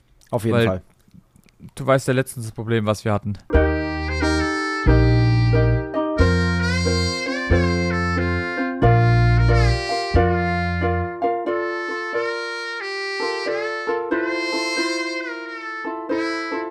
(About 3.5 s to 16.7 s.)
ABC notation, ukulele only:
X:1
M:4/4
L:1/8
Q:"Swing" 1/4=91
K:Bb
V:1 name="Ukulele"
[EGBe]2 [EGe]2 [EGBe]2 [EGBe] [EGe] | [CFBc]2 [CFBc] [CFc] [CFAc]2 [CFAc] [CFc] | [FBdf]2 [FBdf] [FBf] [FBdf]2 [FBdf] [FBf] | [K:Bblyd] [FAd] [FA] [FBd]3 [FAB] [FAd] [FAB] |
[EFAc] [EFA] [EFc]3 [EFA] [EAc] [EFA] |]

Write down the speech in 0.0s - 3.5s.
auf jeden Weil- Fall. Du weißt ja letztens das Problem, was wir hatten.